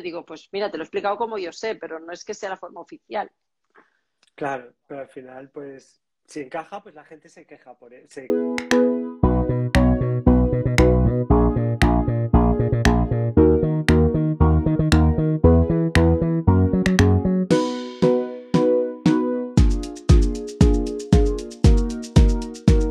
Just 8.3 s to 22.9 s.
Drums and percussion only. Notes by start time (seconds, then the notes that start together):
8.58 finger snap
8.71 finger snap
9.75 finger snap
10.78 finger snap
11.82 finger snap
12.85 finger snap
13.88 finger snap
14.92 finger snap
15.95 finger snap
16.86 finger snap
16.99 finger snap
17.51 snare, crash
18.02 snare
18.54 snare
19.06 snare
19.57 kick, snare, closed hi-hat, shaker
19.71 shaker
19.83 closed hi-hat, shaker
19.96 shaker
20.09 kick, snare, closed hi-hat, shaker
20.22 shaker
20.35 closed hi-hat, shaker
20.48 shaker
20.61 kick, snare, closed hi-hat, shaker
20.74 shaker
20.87 closed hi-hat, shaker
21.00 shaker
21.13 kick, snare, closed hi-hat, shaker
21.26 shaker
21.39 closed hi-hat, shaker
21.51 shaker
21.64 kick, snare, closed hi-hat, shaker
21.77 shaker
21.90 closed hi-hat, shaker
22.03 shaker
22.16 kick, snare, closed hi-hat, shaker
22.29 shaker
22.42 closed hi-hat, shaker
22.55 shaker
22.68 kick, snare, closed hi-hat, shaker
22.81 shaker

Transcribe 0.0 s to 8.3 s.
Y digo, pues mira, te lo he explicado como yo sé, pero no es que sea la forma oficial. Claro, pero al final, pues, si encaja, pues la gente se queja por, e, se